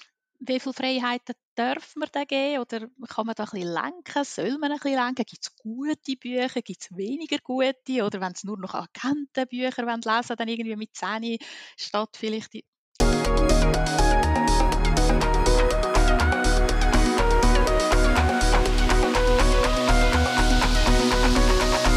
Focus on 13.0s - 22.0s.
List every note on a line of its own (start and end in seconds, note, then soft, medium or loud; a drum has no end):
13.00 13.10 D#1 medium
13.00 15.17 D#3 medium
13.00 15.17 A#3 medium
13.00 15.17 C#4 medium
13.00 21.96 F#4 medium
13.00 13.46 F#4 medium
13.00 15.17 G#4 medium
13.00 21.96 G#4 medium
13.00 13.46 G#4 medium
13.00 13.46 C#5 medium
13.00 13.46 D#5 medium
13.00 15.17 F5 medium
13.00 13.46 F5 loud
13.00 21.96 G#5 medium
13.00 open hi-hat loud
13.00 riser medium
13.00 high conga medium
13.13 13.19 A#3 medium
13.13 open hi-hat medium
13.13 high conga medium
13.25 13.45 D#1 medium
13.25 13.32 A#4 loud
13.25 13.48 C#5 medium
13.25 13.51 C#5 medium
13.25 kick loud
13.25 closed hi-hat medium
13.37 13.44 D#4 medium
13.37 closed hi-hat soft
13.49 13.69 D#1 medium
13.49 13.56 D#4 medium
13.49 13.60 F#4 medium
13.49 13.60 G#4 medium
13.49 13.60 C#5 medium
13.49 13.72 D#5 medium
13.49 13.60 D#5 medium
13.49 13.75 D#5 medium
13.49 13.60 F5 medium
13.49 open hi-hat loud
13.49 high conga medium
13.62 13.69 A#4 medium
13.62 closed hi-hat soft
13.74 13.84 D#1 medium
13.74 13.81 D#4 medium
13.74 13.97 F#5 medium
13.74 13.98 F#5 loud
13.74 kick loud
13.74 closed hi-hat medium
13.86 13.93 D#4 medium
13.86 open hi-hat medium
13.98 14.18 D#1 medium
13.98 14.05 D#4 medium
13.98 14.45 F#4 medium
13.98 14.45 G#4 medium
13.98 14.45 C#5 medium
13.98 14.45 D#5 medium
13.98 14.45 F5 medium
13.98 14.21 G#5 medium
13.98 14.25 G#5 loud
13.98 open hi-hat loud
14.11 14.18 A#4 medium
14.11 closed hi-hat soft
14.23 14.33 D#2 medium
14.23 14.30 D#4 medium
14.23 14.69 A#5 loud
14.23 14.72 A#5 loud
14.23 kick loud
14.23 closed hi-hat medium
14.36 14.42 D#4 medium
14.36 closed hi-hat soft
14.36 cowbell medium
14.36 high conga medium
14.48 14.68 D#1 medium
14.48 14.59 F#4 medium
14.48 14.59 G#4 medium
14.48 14.59 C#5 medium
14.48 14.59 D#5 medium
14.48 14.59 G#5 medium
14.48 kick medium
14.48 open hi-hat loud
14.60 14.67 D#4 medium
14.60 closed hi-hat soft
14.60 cowbell medium
14.72 14.92 D#1 medium
14.72 14.79 D#4 medium
14.72 kick loud
14.72 closed hi-hat medium
14.85 14.92 F5 medium
14.85 closed hi-hat soft
14.97 15.17 D#1 medium
14.97 15.04 D#4 medium
14.97 15.43 D#4 medium
14.97 15.43 F#4 medium
14.97 15.43 B4 medium
14.97 15.43 D#5 medium
14.97 15.43 F#5 loud
14.97 open hi-hat loud
15.09 15.16 D#4 medium
15.09 closed hi-hat soft
15.09 cowbell medium
15.09 high conga medium
15.21 15.41 D#1 medium
15.21 21.96 B3 medium
15.21 21.96 D#4 medium
15.21 15.47 A#4 medium
15.21 15.44 A#4 medium
15.21 15.28 D#5 loud
15.21 kick loud
15.21 clap soft
15.21 closed hi-hat medium
15.34 15.41 F#4 medium
15.34 closed hi-hat soft
15.46 15.66 D#1 medium
15.46 15.57 D#4 medium
15.46 15.57 F#4 medium
15.46 15.53 F#4 medium
15.46 15.72 B4 medium
15.46 15.57 B4 medium
15.46 15.69 B4 medium
15.46 15.57 D#5 medium
15.46 15.57 F#5 medium
15.46 open hi-hat loud
15.58 15.65 D#5 medium
15.58 clap soft
15.58 closed hi-hat soft
15.71 15.81 D#1 medium
15.71 15.78 F#4 medium
15.71 15.97 D#5 loud
15.71 15.94 D#5 loud
15.71 kick loud
15.71 closed hi-hat medium
15.83 15.90 F#4 medium
15.83 closed hi-hat soft
15.95 16.15 D#1 medium
15.95 16.42 D#4 medium
15.95 16.02 F#4 medium
15.95 16.42 F#4 medium
15.95 16.42 B4 medium
15.95 16.42 D#5 medium
15.95 16.19 F5 loud
15.95 16.18 F5 loud
15.95 16.42 F#5 medium
15.95 clap medium
15.95 open hi-hat loud
16.08 16.15 D#5 loud
16.08 closed hi-hat soft
16.20 16.30 D#2 medium
16.20 16.27 F#4 medium
16.20 16.66 F#5 loud
16.20 kick loud
16.20 clap medium
16.20 closed hi-hat medium
16.32 16.39 F#4 medium
16.32 closed hi-hat soft
16.32 cowbell medium
16.32 high woodblock medium
16.44 16.64 D#1 medium
16.44 16.55 D#4 medium
16.44 16.55 F#4 medium
16.44 16.55 B4 medium
16.44 16.55 D#5 medium
16.44 16.55 F#5 medium
16.44 kick medium
16.44 open hi-hat loud
16.57 16.64 F#4 medium
16.57 closed hi-hat soft
16.69 16.89 D#1 medium
16.69 16.76 F#4 medium
16.69 kick loud
16.69 closed hi-hat medium
16.81 16.88 F#5 loud
16.81 closed hi-hat soft
16.93 17.04 D#1 medium
16.93 17.40 D#4 medium
16.93 17.01 F#4 medium
16.93 17.40 F#4 medium
16.93 17.40 B4 medium
16.93 17.40 D#5 medium
16.93 17.40 F#5 loud
16.93 clap medium
16.93 open hi-hat loud
16.93 high conga medium
17.06 17.13 F#4 medium
17.06 open hi-hat medium
17.06 high conga medium
17.18 17.38 D#1 loud
17.18 17.41 A#4 medium
17.18 17.44 A#4 medium
17.18 17.25 C#5 loud
17.18 kick loud
17.18 clap medium
17.18 closed hi-hat medium
17.31 17.37 F#4 medium
17.31 closed hi-hat soft
17.43 17.63 D#1 medium
17.43 17.54 D#4 medium
17.43 17.50 F#4 medium
17.43 17.54 F#4 medium
17.43 17.54 B4 medium
17.43 17.67 B4 medium
17.43 17.66 B4 medium
17.43 17.54 D#5 medium
17.43 17.54 F#5 medium
17.43 open hi-hat loud
17.43 high conga medium
17.55 17.62 C#5 medium
17.55 closed hi-hat soft
17.67 17.77 D#1 medium
17.67 17.74 F#4 medium
17.67 17.93 D#5 loud
17.67 17.90 D#5 loud
17.67 kick loud
17.67 closed hi-hat medium
17.80 17.87 F#4 medium
17.80 open hi-hat medium
17.92 18.12 D#1 medium
17.92 18.38 D#4 medium
17.92 18.38 F#4 medium
17.92 17.99 F#4 medium
17.92 18.38 B4 medium
17.92 18.38 D#5 medium
17.92 18.18 F5 loud
17.92 18.15 F5 loud
17.92 18.38 F#5 medium
17.92 clap medium
17.92 open hi-hat loud
18.04 18.11 C#5 medium
18.04 closed hi-hat soft
18.16 18.27 D#2 medium
18.16 18.24 F#4 medium
18.16 18.66 F#5 loud
18.16 18.62 F#5 loud
18.16 kick loud
18.16 clap medium
18.16 closed hi-hat medium
18.29 18.36 F#4 medium
18.29 closed hi-hat soft
18.29 cowbell medium
18.29 high conga medium
18.41 18.61 D#1 medium
18.41 18.52 D#4 medium
18.41 18.52 F#4 medium
18.41 18.52 B4 medium
18.41 18.52 D#5 medium
18.41 18.52 F#5 medium
18.41 kick medium
18.41 open hi-hat loud
18.54 18.60 F#4 medium
18.54 clap medium
18.54 closed hi-hat soft
18.54 cowbell medium
18.54 high woodblock medium
18.66 18.86 D#1 medium
18.66 18.73 F#4 medium
18.66 kick loud
18.66 closed hi-hat loud
18.78 18.85 F#5 medium
18.78 closed hi-hat soft
18.90 19.00 D#1 medium
18.90 19.37 D#4 loud
18.90 18.97 F#4 medium
18.90 19.37 F#4 medium
18.90 19.37 B4 medium
18.90 19.37 D#5 medium
18.90 19.37 F#5 loud
18.90 clap medium
18.90 open hi-hat loud
19.03 19.10 F#4 medium
19.03 closed hi-hat soft
19.03 cowbell medium
19.03 high conga medium
19.15 19.35 D#1 loud
19.15 19.22 B4 loud
19.15 19.38 B4 medium
19.15 19.41 B4 medium
19.15 kick loud
19.15 clap medium
19.15 closed hi-hat medium
19.27 19.34 B3 medium
19.27 closed hi-hat soft
19.39 19.59 D#1 medium
19.39 19.46 B3 medium
19.39 19.51 D#4 medium
19.39 19.51 F#4 medium
19.39 19.51 B4 medium
19.39 19.62 C#5 medium
19.39 19.66 C#5 medium
19.39 19.51 D#5 medium
19.39 19.51 F#5 medium
19.39 clap medium
19.39 open hi-hat loud
19.52 19.59 B4 medium
19.52 closed hi-hat soft
19.64 19.74 D#1 medium
19.64 19.71 B3 medium
19.64 19.87 D#5 medium
19.64 19.88 D#5 loud
19.64 kick loud
19.64 clap medium
19.64 closed hi-hat loud
19.76 19.83 B3 medium
19.76 closed hi-hat soft
19.88 20.08 D#1 medium
19.88 19.96 B3 medium
19.88 20.35 D#4 medium
19.88 20.35 F#4 medium
19.88 20.35 B4 medium
19.88 20.35 D#5 medium
19.88 20.11 F5 loud
19.88 20.15 F5 loud
19.88 20.35 F#5 medium
19.88 clap medium
19.88 open hi-hat loud
20.01 20.08 B4 medium
20.01 closed hi-hat soft
20.13 20.23 D#2 medium
20.13 20.20 B3 medium
20.13 20.59 F#5 loud
20.13 20.63 F#5 loud
20.13 kick loud
20.13 clap medium
20.13 closed hi-hat loud
20.26 20.33 B3 medium
20.26 closed hi-hat soft
20.26 cowbell medium
20.26 high woodblock medium
20.38 20.58 D#1 medium
20.38 20.49 D#4 medium
20.38 20.49 F#4 medium
20.38 20.49 B4 medium
20.38 20.49 D#5 medium
20.38 20.49 F#5 loud
20.38 kick medium
20.38 clap medium
20.38 open hi-hat loud
20.50 20.57 B3 medium
20.50 closed hi-hat soft
20.62 20.82 D#1 medium
20.62 20.69 B3 medium
20.62 kick loud
20.62 clap medium
20.62 closed hi-hat loud
20.75 20.82 D#5 medium
20.75 closed hi-hat soft
20.87 20.97 D#1 loud
20.87 20.94 B3 medium
20.87 21.33 D#4 loud
20.87 21.33 F#4 medium
20.87 21.33 B4 medium
20.87 21.33 D#5 medium
20.87 21.33 F#5 loud
20.87 clap medium
20.87 open hi-hat loud
20.87 high conga loud
20.99 21.06 B3 medium
20.99 open hi-hat medium
20.99 high conga medium
21.12 21.31 D#1 loud
21.12 21.19 F#4 loud
21.12 21.34 B4 medium
21.12 kick loud
21.12 clap medium
21.12 closed hi-hat medium
21.24 21.31 B3 medium
21.24 clap medium
21.24 closed hi-hat soft
21.36 21.56 D#1 medium
21.36 21.43 B3 medium
21.36 21.47 D#4 medium
21.36 21.47 F#4 medium
21.36 21.47 B4 medium
21.36 21.62 C#5 medium
21.36 21.59 C#5 medium
21.36 21.47 D#5 medium
21.36 21.47 F#5 medium
21.36 clap medium
21.36 open hi-hat loud
21.36 high conga medium
21.49 21.55 F#4 medium
21.49 clap medium
21.49 closed hi-hat soft
21.61 21.71 D#1 medium
21.61 21.68 B3 medium
21.61 21.85 D#5 loud
21.61 21.84 D#5 loud
21.61 kick loud
21.61 clap loud
21.61 closed hi-hat loud
21.73 21.80 B3 medium
21.73 clap medium
21.73 open hi-hat medium
21.85 21.96 D#1 medium
21.85 21.92 B3 medium
21.85 21.96 D#4 medium
21.85 21.96 F#4 medium
21.85 21.96 B4 medium
21.85 21.96 D#5 medium
21.85 21.96 F5 loud
21.85 21.96 F#5 medium
21.85 clap loud
21.85 open hi-hat loud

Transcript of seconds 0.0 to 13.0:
Wie viele Freiheiten darf man da geben oder kann man da ein bisschen lenken? Soll man ein bisschen lenken? Gibt es gute Bücher? Gibt es weniger gute? Oder wenn es nur noch Agentenbücher lesen wollen, dann irgendwie mit Zähne statt vielleicht die